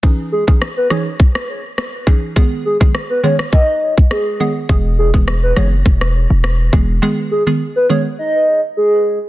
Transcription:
<<
  \new Staff \with { instrumentName = "Soft synth lead" } { \time 4/4 \key gis \minor \tempo 4 = 103 r8 gis'16 r8 b'16 cis''16 r2 r16 | r8 gis'16 r8 b'16 cis''16 r16 dis''8. r16 gis'8. r16 | r8 gis'16 r8 b'16 cis''16 r2 r16 | r8 gis'16 r8 b'16 cis''16 r16 dis''8. r16 gis'8. r16 | }
  \new Staff \with { instrumentName = "Synth pluck" } { \time 4/4 \key gis \minor <e cis' dis' gis'>8. <e cis' dis' gis'>16 r8 <e cis' dis' gis'>16 r4. r16 <e cis' dis' gis'>8 | <dis gis b gis'>8. <dis gis b gis'>16 r8 <dis gis b gis'>16 r4. r16 <dis gis b gis'>8 | <e gis b gis'>8. <e gis b gis'>16 r8 <e gis b gis'>16 r4. r16 <e gis b gis'>8 | <dis gis b gis'>8. <dis gis b gis'>16 r8 <dis gis b gis'>16 r2 r16 | }
  \new Staff \with { instrumentName = "808-style bass" } { \clef bass \time 4/4 \key gis \minor r1 | r1 | e,,4. fis,,8 e,,8. e,,8. e,,8 | r1 | }
  \new DrumStaff \with { instrumentName = "Drums" } \drummode { \time 4/4 bd8. bd16 ss8 ss8 bd16 ss8. ss8 bd8 | bd8. bd16 ss8. ss16 bd8. bd16 ss4 | bd8. bd16 ss8 ss8 bd16 ss8. ss8 bd8 | r4 r4 r4 r4 | }
>>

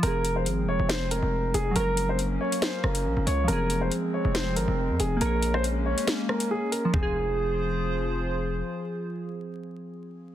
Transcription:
<<
  \new Staff \with { instrumentName = "Grand piano" } { \time 4/4 \key f \phrygian \tempo 4 = 139 bes'8. c''16 r8 des''8 c''8 bes'4 aes'8 | bes'8. c''16 r8 des''8 c''8 bes'4 des''8 | bes'8. c''16 r8 des''8 c''8 bes'4 aes'8 | bes'8. c''16 r8 des''8 r8 bes'8 aes'8 bes'8 |
aes'2. r4 | r1 | }
  \new Staff \with { instrumentName = "Synth keys" } { \time 4/4 \key f \phrygian <f c' aes'>1 | <ges des' bes'>1 | <f c' aes'>1 | <bes aes' des''>1 |
<f c' aes'>1~ | <f c' aes'>1 | }
  \new Staff \with { instrumentName = "Analog synth pad" } { \time 4/4 \key f \phrygian <f aes c'>1 | <ges bes des'>1 | <f aes c'>1 | <aes bes des'>1 |
<f f' aes' c''>1~ | <f f' aes' c''>1 | }
  \new Staff \with { instrumentName = "808-style bass" } { \clef bass \time 4/4 \key f \phrygian f,,4 aes,,16. f,,16. f,,4 f,,8. f,,8 | ges,,4. r4 ges,,8 bes,,16 ges,,16 des,8 | f,,4 r8. f,,8. aes,,16 f,,8 f,16 f,,8 | bes,,4.~ bes,,16 r2 r16 |
f,,1 | r1 | }
  \new DrumStaff \with { instrumentName = "Drums" } \drummode { \time 4/4 hh8 hh8 hh4 <hh sn>8 hh8 r8 hh8 | hh8 hh8 hh8. hh16 <hh sn>8 ss16 hh16 r8 hh8 | hh8 hh8 hh4 <hh sn>8 hh8 r8 hh8 | hh8 hh16 ss16 hh8. hh16 <hh sn>8 ss16 hh16 r8 hh8 |
<bd tomfh>4 r4 r4 r4 | r4 r4 r4 r4 | }
>>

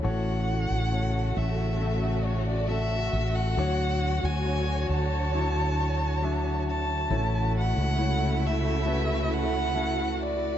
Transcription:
<<
  \new Staff \with { instrumentName = "Violin" } { \time 4/4 \key a \major \tempo 4 = 68 fis''4. e''4 cis''16 d''16 e''8. fis''16~ | fis''8. gis''8. a''2 a''8~ | a''8 fis''4 e''4 fis''4 d''8 | }
  \new Staff \with { instrumentName = "Cello section" } { \time 4/4 \key a \major r1 | r1 | e'1 | }
  \new Staff \with { instrumentName = "Grand piano" } { \time 4/4 \key a \major << { e'16 r2. r8. | r1 | r1 | } \\ { <a fis' cis''>4 <a fis' cis''>4 <a fis' e''>4 <a fis' a'>4 | <fis d' cis''>4 <fis d' cis''>4 <fis d' e'>4 <fis d' e''>4 | <a e' fis' cis''>4 <a e' fis' cis''>4 <a e' fis' b'>4 <a e' fis' e''>4 | } >> }
  \new Staff \with { instrumentName = "Grand piano" } { \clef bass \time 4/4 \key a \major <a, e>4. r2 r8 | a,4. r2 r8 | <a, e>4. r2 r8 | }
  \new Staff \with { instrumentName = "String section" } { \time 4/4 \key a \major << { fis'1~ | fis'1 | fis'1 | } \\ { <cis a>1 | <d cis''>1 | <cis a>1 | } >> }
  \new Staff \with { instrumentName = "Fretless electric bass" } { \clef bass \time 4/4 \key a \major a,,8. a,,8. a,,2 a,,8 | d,8. d,8. d,2~ d,8 | a,,8. cis,2.~ cis,16 | }
>>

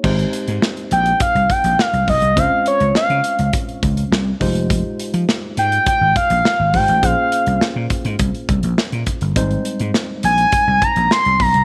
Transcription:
<<
  \new Staff \with { instrumentName = "Analog synth lead" } { \time 4/4 \key aes \major \tempo 4 = 103 r4. g''8 f''8 g''8 f''8 ees''8 | f''8 des''8 f''4 r2 | r4. g''8 g''8 f''4 g''8 | f''4 r2. |
r4. aes''4 bes''8 c'''8 bes''8 | }
  \new Staff \with { instrumentName = "Tine electric piano" } { \time 4/4 \key aes \major <aes c' ees' g' c''>1 | <aes c' des' f' c''>2.~ <aes c' des' f' c''>8 <aes ees' f' g' c''>8~ | <aes ees' f' g' c''>2.~ <aes ees' f' g' c''>8 <aes ees' f' g' c''>8 | <bes des' f' aes' c''>1 |
<g aes c' ees' c''>1 | }
  \new Staff \with { instrumentName = "Slap bass" } { \clef bass \time 4/4 \key aes \major aes,,8 r16 aes,16 r8 bes,,8 r16 c,16 r16 bes,,16 r16 c,16 ces,16 c,16 | des,16 r8 des,16 r16 des16 r16 des,16 r8 des,8 c,8 f,,8~ | f,,8 r16 f16 r8 aes,8 r16 aes,,16 r16 bes,,16 r16 aes,,16 aes,,16 a,,16 | bes,,16 r8 c,16 r16 bes,16 r16 aes,16 c,16 r16 c,16 bes,,16 r16 bes,16 r16 g,,16 |
aes,,8 r16 aes,16 r8 bes,,8 r16 c,16 r16 bes,,16 r16 c,16 ces,16 c,16 | }
  \new DrumStaff \with { instrumentName = "Drums" } \drummode { \time 4/4 <cymc bd>16 hh16 hh16 hh16 sn16 hh16 hh16 hh16 <hh bd>16 hh16 <hh bd>16 hh16 sn16 hh16 <hho bd>16 hh16 | <hh bd>8 hh16 hh16 sn16 hh16 hh16 hh16 <hh bd>16 hh16 <hh bd>16 hh16 sn8 <hho bd>16 hh16 | <hh bd>8 hh16 hh16 sn8 hh16 hh16 <hh bd>8 <hh bd>16 hh16 sn8 <hho bd>16 hh16 | <hh bd>8 hh16 hh16 sn8 <hh bd>16 hh16 <hh bd>16 hh16 <hh bd>16 hh16 sn16 hh16 <hh bd>16 hh16 |
<hh bd>16 hh16 hh16 hh16 sn8 hh16 hh16 <hh bd>8 <hh bd>16 hh16 sn16 hh16 <hho bd>16 hh16 | }
>>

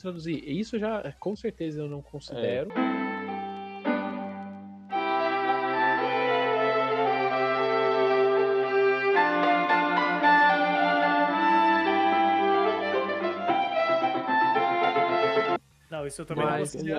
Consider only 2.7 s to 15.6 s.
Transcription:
<<
  \new Staff \with { instrumentName = "Violin" } { \time 4/4 \key c \major \tempo 4 = 112 a'4 g'2 r4 | g''8 e''8 g''8 a''8 g''8 f''8 \tuplet 3/2 { e''4 f''8 } | g''8 e''2. r8 | a''8 f''8 a''8 b''8 a''8 g''8 f''8 a''8 |
a''4 g''4~ g''16 f''16 e''16 d''16 c''16 d''16 e''16 f''16 | g''8 e''8 g''8 a''8 g''8 f''8 \tuplet 3/2 { e''4 f''8 } | }
  \new Staff \with { instrumentName = "Violin" } { \time 4/4 \key c \major e'8 r4. d'8 r4. | g'2 b'4 a'4 | g'4 a'4 g'8 a'8 g'4 | f'2 d'2 |
e'2.~ e'8 r8 | r2 f'4 a'4 | }
  \new Staff \with { instrumentName = "Viola" } { \time 4/4 \key c \major c'8 r4. b8 r4. | e'4 e'4 a'2 | g'1 | d'4 d'4 d'4 d'4 |
e'4 g'8 e'8 g'8 a'8 g'8 f'8 | e'16 r8 e'16 e'16 e'16 c'16 e'16 a'16 f'16 a'16 a'16 f'16 a'16 a'16 f'16 | }
  \new Staff \with { instrumentName = "Cello" } { \clef bass \time 4/4 \key c \major g,8. r4 r16 g,8. r4 r16 | c1~ | c1 | f,1 |
g,2.~ g,8. r16 | c16 r8 c16 c16 c16 c16 c16 c16 c16 c16 c16 c16 c16 c16 c16 | }
>>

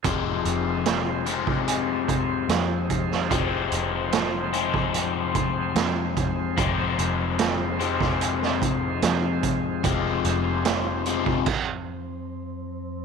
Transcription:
<<
  \new Staff \with { instrumentName = "Tonewheel organ" } { \time 4/4 \key f \minor \tempo 4 = 74 <ees' f' aes' c''>1~ | <ees' f' aes' c''>1~ | <ees' f' aes' c''>1~ | <ees' f' aes' c''>2 r2 | }
  \new Staff \with { instrumentName = "Overdriven electric guitar" } { \clef bass \time 4/4 \key f \minor <f, c f aes c'>4. <f, c f aes c'>2~ <f, c f aes c'>8 | <f, c f aes c'>4. <f, c f aes c'>2~ <f, c f aes c'>8 | <f, c f aes c'>4. <f, c f aes c'>2~ <f, c f aes c'>8 | <f, c f aes c'>4. <f, c f aes c'>8 r2 | }
  \new Staff \with { instrumentName = "Synth drone" } { \clef bass \time 4/4 \key f \minor f,1~ | f,1~ | f,1~ | f,1 | }
  \new Staff \with { instrumentName = "Fingered electric bass" } { \clef bass \time 4/4 \key f \minor f,,8 f,,2 r8 f,4 | f,,8 f,,2 r8 f,4 | f,,8 f,,2 r8 f,4 | f,,8 f,,4. r2 | }
  \new DrumStaff \with { instrumentName = "Drums" } \drummode { \time 4/4 <hh bd>8 hh8 <hh sn>8 hh16 bd16 hh8 <hh bd>8 <hh sn>8 <hh bd>16 sn16 | <hh bd>8 hh8 <hh sn>8 hh16 bd16 hh8 <hh bd>8 <hh sn>8 <hh bd>8 | <hh bd>8 hh8 <hh sn>8 hh16 <bd sn>16 hh16 sn16 <hh bd>8 <hh sn>8 <hh bd>8 | <hh bd>8 hh8 <hh sn>8 hh16 bd16 <cymc bd>4 r4 | }
>>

